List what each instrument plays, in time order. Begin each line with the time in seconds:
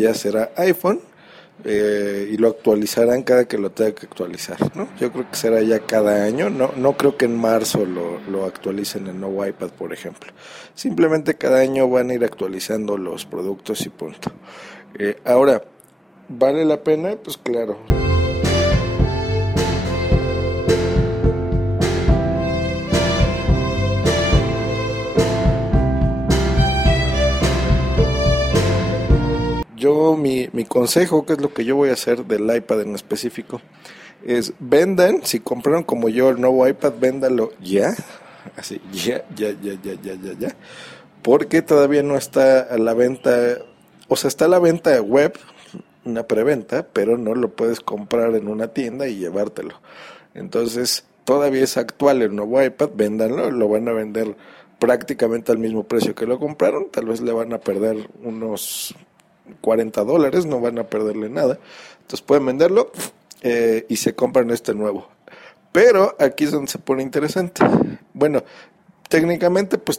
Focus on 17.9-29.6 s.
Already playing: fingered electric bass F1, upright piano A3 C4 F4 G4
17.90 violin section C5
18.42 fingered electric bass F1, upright piano A3 C4 F4 G4, violin section D5, snare
18.71 fingered electric bass A1, violin section C5, kick
18.99 fingered electric bass F1, upright piano A3 C4 F4 G4, violin section A4, kick
19.28 fingered electric bass G1
19.55 fingered electric bass F1, upright piano A3 C4 F4 A4, violin section A4, snare
19.84 fingered electric bass F1, violin section C5, snare
20.11 fingered electric bass F1, upright piano A3 C4 F4 G4, kick
20.67 fingered electric bass F1, upright piano A3 C4 F4 A4, snare
20.96 fingered electric bass A1, kick
21.23 fingered electric bass F1, upright piano A3 C4 F4 A4, kick
21.52 fingered electric bass G1, kick
21.79 fingered electric bass F1, upright piano A3 C4 F4 G4, snare
22.07 fingered electric bass E1, upright piano E3 G3 C4 E4 G4, kick
22.36 violin section C5
22.92 fingered electric bass E1, upright piano G3 C4 E4 A#4, violin section D5, snare
23.20 fingered electric bass E1, violin section C5, kick
23.47 fingered electric bass E1, upright piano G3 C4 E4 G4, violin section C5, kick
23.76 fingered electric bass G1
24.04 fingered electric bass E1, upright piano G3 C4 E4 A4, violin section D5, snare
24.32 fingered electric bass A1, upright piano A2 A3 C4 E4 G4, violin section C5, kick, snare
25.15 fingered electric bass A1, upright piano A3 C4 E4 A4, snare
25.45 fingered electric bass A1, kick
25.72 fingered electric bass C2, upright piano C3 G3 C4 E4 G4, kick
26.01 fingered electric bass A#1, kick
26.28 fingered electric bass C2, upright piano G3 C4 E4 G4, snare
26.57 fingered electric bass C2, violin section G5, kick
26.84 fingered electric bass C2, upright piano C3 G3 C4 E4 G4, violin section E5, kick, crash
27.13 fingered electric bass C2, violin section D5
27.41 fingered electric bass C2, upright piano G3 C4 E4 G4, violin section C5, snare
27.70 fingered electric bass C2, kick
27.96 fingered electric bass C2, upright piano G3 C4 E4 A4, violin section D5, kick
28.26 fingered electric bass C2, kick
28.53 fingered electric bass G1, upright piano G3 C4 E4 A4, violin section C5, snare
28.82 fingered electric bass A1
29.09 fingered electric bass A#1, upright piano A#2 A#3 D4 F4 A#4, violin section A#4, kick
29.38 fingered electric bass A#1